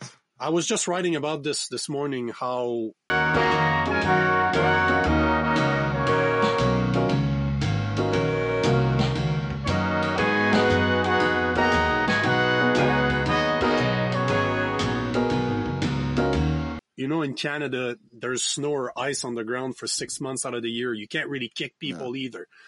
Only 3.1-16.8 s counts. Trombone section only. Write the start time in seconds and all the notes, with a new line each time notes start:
Already playing: A#3 C#4 F#4
3.34 C#3 F#3 A#3
3.86 G#3
4.03 A#3 C#4 F#4
4.54 A#3 C#4 F#4
5.07 F#3 A#3 D#4
5.42 F#3 A#3 D#4
5.92 F#3 A#3 C#4
9.66 F#3 A#3 D#4
10.18 B2 D#3 G#3
10.52 B3 D#4 F#4
11.04 B3 D#4 F#4
11.54 D#3 F#3 A#3
12.05 B2 D#3 G#3
12.20 B3 D#4 F#4
12.73 B3 D#4 F#4
13.23 F#3 B3 D#4
13.60 F#3 B3 D#4
14.09 D#3 F#3 C#4